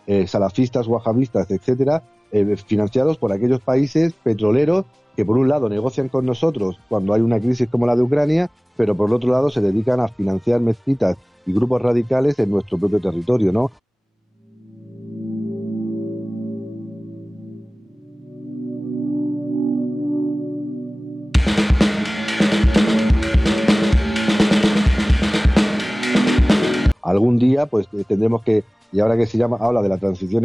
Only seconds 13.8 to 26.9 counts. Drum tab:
RD |----------------|----------------|----------------|----------------|
SD |----------------|----------------|----------------|----------------|
BD |----------------|----------------|----------------|----------------|

RD |x-x-x-x-x-x-x-x-|x-xxx-x-x-xxx-x-|x-x-x-x-x-x-x-x-|
SD |-oo-o----oo-oo--|--o-oo---ooooo-o|-oo-o----oo-oo--|
BD |o--o-------o---o|-o----o-------o-|o--o-------o---o|